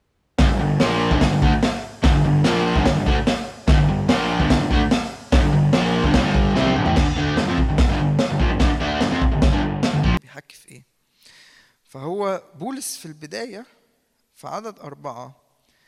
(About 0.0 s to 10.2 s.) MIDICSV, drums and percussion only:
0, 0, Header, 1, 2, 480
1, 0, Start_track
1, 0, Key_signature, -2, "minor"
1, 0, Tempo, 410678
1, 457, Time_signature, 4, 2, 24, 8
1, 11890, End_track
2, 0, Start_track
2, 0, Title_t, "Drums"
2, 450, Note_on_c, 9, 38, 119
2, 451, Note_on_c, 9, 46, 58
2, 456, Note_on_c, 9, 36, 111
2, 567, Note_off_c, 9, 38, 0
2, 568, Note_off_c, 9, 46, 0
2, 572, Note_off_c, 9, 36, 0
2, 934, Note_on_c, 9, 38, 101
2, 935, Note_on_c, 9, 46, 61
2, 1051, Note_off_c, 9, 38, 0
2, 1052, Note_off_c, 9, 46, 0
2, 1299, Note_on_c, 9, 36, 89
2, 1415, Note_off_c, 9, 36, 0
2, 1416, Note_on_c, 9, 38, 107
2, 1417, Note_on_c, 9, 46, 65
2, 1419, Note_on_c, 9, 36, 102
2, 1532, Note_off_c, 9, 38, 0
2, 1534, Note_off_c, 9, 46, 0
2, 1535, Note_off_c, 9, 36, 0
2, 1660, Note_on_c, 9, 36, 84
2, 1777, Note_off_c, 9, 36, 0
2, 1901, Note_on_c, 9, 38, 117
2, 1902, Note_on_c, 9, 46, 56
2, 2018, Note_off_c, 9, 38, 0
2, 2019, Note_off_c, 9, 46, 0
2, 2380, Note_on_c, 9, 38, 109
2, 2381, Note_on_c, 9, 46, 62
2, 2382, Note_on_c, 9, 36, 113
2, 2497, Note_off_c, 9, 38, 0
2, 2498, Note_off_c, 9, 46, 0
2, 2499, Note_off_c, 9, 36, 0
2, 2857, Note_on_c, 9, 38, 105
2, 2858, Note_on_c, 9, 46, 62
2, 2973, Note_off_c, 9, 38, 0
2, 2975, Note_off_c, 9, 46, 0
2, 3221, Note_on_c, 9, 36, 89
2, 3337, Note_on_c, 9, 38, 113
2, 3338, Note_off_c, 9, 36, 0
2, 3338, Note_on_c, 9, 46, 61
2, 3341, Note_on_c, 9, 36, 91
2, 3454, Note_off_c, 9, 38, 0
2, 3455, Note_off_c, 9, 46, 0
2, 3458, Note_off_c, 9, 36, 0
2, 3581, Note_on_c, 9, 36, 73
2, 3698, Note_off_c, 9, 36, 0
2, 3821, Note_on_c, 9, 38, 113
2, 3822, Note_on_c, 9, 46, 58
2, 3938, Note_off_c, 9, 38, 0
2, 3939, Note_off_c, 9, 46, 0
2, 4297, Note_on_c, 9, 38, 104
2, 4298, Note_on_c, 9, 36, 121
2, 4298, Note_on_c, 9, 46, 52
2, 4414, Note_off_c, 9, 38, 0
2, 4415, Note_off_c, 9, 36, 0
2, 4415, Note_off_c, 9, 46, 0
2, 4780, Note_on_c, 9, 38, 117
2, 4781, Note_on_c, 9, 46, 60
2, 4897, Note_off_c, 9, 38, 0
2, 4898, Note_off_c, 9, 46, 0
2, 5139, Note_on_c, 9, 36, 74
2, 5256, Note_off_c, 9, 36, 0
2, 5261, Note_on_c, 9, 36, 99
2, 5263, Note_on_c, 9, 38, 115
2, 5264, Note_on_c, 9, 46, 59
2, 5378, Note_off_c, 9, 36, 0
2, 5380, Note_off_c, 9, 38, 0
2, 5381, Note_off_c, 9, 46, 0
2, 5502, Note_on_c, 9, 36, 75
2, 5618, Note_off_c, 9, 36, 0
2, 5741, Note_on_c, 9, 38, 123
2, 5742, Note_on_c, 9, 46, 68
2, 5858, Note_off_c, 9, 38, 0
2, 5859, Note_off_c, 9, 46, 0
2, 6222, Note_on_c, 9, 36, 122
2, 6223, Note_on_c, 9, 38, 120
2, 6224, Note_on_c, 9, 46, 65
2, 6339, Note_off_c, 9, 36, 0
2, 6340, Note_off_c, 9, 38, 0
2, 6341, Note_off_c, 9, 46, 0
2, 6697, Note_on_c, 9, 38, 106
2, 6698, Note_on_c, 9, 46, 68
2, 6814, Note_off_c, 9, 38, 0
2, 6815, Note_off_c, 9, 46, 0
2, 7057, Note_on_c, 9, 36, 80
2, 7174, Note_off_c, 9, 36, 0
2, 7174, Note_on_c, 9, 38, 119
2, 7176, Note_on_c, 9, 36, 112
2, 7176, Note_on_c, 9, 46, 56
2, 7291, Note_off_c, 9, 38, 0
2, 7292, Note_off_c, 9, 46, 0
2, 7293, Note_off_c, 9, 36, 0
2, 7417, Note_on_c, 9, 36, 77
2, 7534, Note_off_c, 9, 36, 0
2, 7660, Note_on_c, 9, 38, 56
2, 7777, Note_off_c, 9, 38, 0
2, 7786, Note_on_c, 9, 48, 63
2, 7903, Note_off_c, 9, 48, 0
2, 7903, Note_on_c, 9, 45, 84
2, 8016, Note_on_c, 9, 43, 99
2, 8020, Note_off_c, 9, 45, 0
2, 8133, Note_off_c, 9, 43, 0
2, 8137, Note_on_c, 9, 36, 103
2, 8143, Note_on_c, 9, 38, 107
2, 8144, Note_on_c, 9, 49, 101
2, 8254, Note_off_c, 9, 36, 0
2, 8260, Note_off_c, 9, 38, 0
2, 8261, Note_off_c, 9, 49, 0
2, 8616, Note_on_c, 9, 38, 100
2, 8617, Note_on_c, 9, 46, 54
2, 8733, Note_off_c, 9, 38, 0
2, 8734, Note_off_c, 9, 46, 0
2, 8857, Note_on_c, 9, 36, 75
2, 8974, Note_off_c, 9, 36, 0
2, 9095, Note_on_c, 9, 36, 115
2, 9095, Note_on_c, 9, 38, 115
2, 9096, Note_on_c, 9, 46, 64
2, 9212, Note_off_c, 9, 36, 0
2, 9212, Note_off_c, 9, 38, 0
2, 9213, Note_off_c, 9, 46, 0
2, 9569, Note_on_c, 9, 38, 107
2, 9570, Note_on_c, 9, 46, 60
2, 9686, Note_off_c, 9, 38, 0
2, 9687, Note_off_c, 9, 46, 0
2, 9813, Note_on_c, 9, 36, 78
2, 9930, Note_off_c, 9, 36, 0
2, 10049, Note_on_c, 9, 38, 95
2, 10050, Note_on_c, 9, 46, 54
2, 10052, Note_on_c, 9, 36, 97
2, 10166, Note_off_c, 9, 38, 0
2, 10167, Note_off_c, 9, 46, 0
2, 10169, Note_off_c, 9, 36, 0
2, 10527, Note_on_c, 9, 38, 111
2, 10528, Note_on_c, 9, 46, 51
2, 10644, Note_off_c, 9, 38, 0
2, 10645, Note_off_c, 9, 46, 0
2, 10771, Note_on_c, 9, 36, 88
2, 10888, Note_off_c, 9, 36, 0
2, 11009, Note_on_c, 9, 38, 113
2, 11010, Note_on_c, 9, 46, 51
2, 11012, Note_on_c, 9, 36, 120
2, 11126, Note_off_c, 9, 38, 0
2, 11127, Note_off_c, 9, 46, 0
2, 11129, Note_off_c, 9, 36, 0
2, 11488, Note_on_c, 9, 38, 113
2, 11489, Note_on_c, 9, 46, 48
2, 11605, Note_off_c, 9, 38, 0
2, 11606, Note_off_c, 9, 46, 0
2, 11733, Note_on_c, 9, 36, 72
2, 11850, Note_off_c, 9, 36, 0
2, 11890, End_track
0, 0, End_of_file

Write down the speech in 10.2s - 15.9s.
بيحكي في إيه. فهو بولس في البداية في عدد أربعة